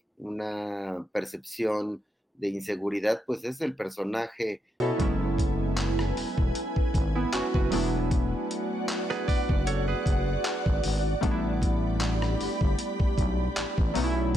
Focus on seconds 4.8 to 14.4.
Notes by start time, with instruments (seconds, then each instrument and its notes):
Already playing: fm bass B2, synth keys B3 C#4 E4 F#4 D#5 E5 F#5 G#5, ambient pad E4 C#5 A5, clean electric guitar A4 C#5
4.82 synth keys E4 A4
4.98 fm bass F#1, synth keys F#3 G#3 B3 C#4 E4, ambient pad B4 G#5, kick, closed hi-hat
5.38 kick, closed hi-hat
5.77 clap, closed hi-hat
5.99 cross-stick
6.17 open hi-hat
6.38 fm bass E1, kick
6.55 closed hi-hat
6.76 kick
6.94 fm bass G#1, kick, closed hi-hat
7.15 synth keys B3 E4
7.33 fm bass F#1, synth keys C#4 F#4, clap, closed hi-hat
7.54 fm bass F#1, synth keys F#4 B4, kick
7.70 fm bass E1, synth keys F#3 A3 B3 D4 E4, ambient pad F#4 D5 F#5, open hi-hat
8.11 kick, closed hi-hat
8.51 closed hi-hat
8.89 clap, closed hi-hat
9.10 clean electric guitar G#4 B4, cross-stick
9.28 fm bass F#1, clean electric guitar B4 D5, kick, open hi-hat
9.49 fm bass F#1, kick
9.67 clean electric guitar A4 C#5, closed hi-hat
9.88 clean electric guitar G#4 B4
10.06 fm bass F#1, kick, closed hi-hat
10.45 clap, closed hi-hat
10.66 fm bass G#1, kick
10.84 fm bass G#1, open hi-hat
11.21 fm bass A1, synth keys G3 A3 B3 D4 D#4, ambient pad G4 B5, kick, closed hi-hat
11.31 synth keys E4
11.62 kick, closed hi-hat
12.01 clap, closed hi-hat
12.22 cross-stick
12.40 fm bass G1, open hi-hat
12.61 fm bass G1, kick
12.79 closed hi-hat
13.00 kick
13.18 fm bass B1, kick, closed hi-hat
13.57 fm bass A1, clap, closed hi-hat
13.78 fm bass A1, kick
13.94 fm bass B1, ambient pad E3 C#5 A5, synth keys F#3 A3 B3 C#4 D#4, open hi-hat
14.04 synth keys E4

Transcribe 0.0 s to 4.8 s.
una percepción de inseguridad, pues es el personaje,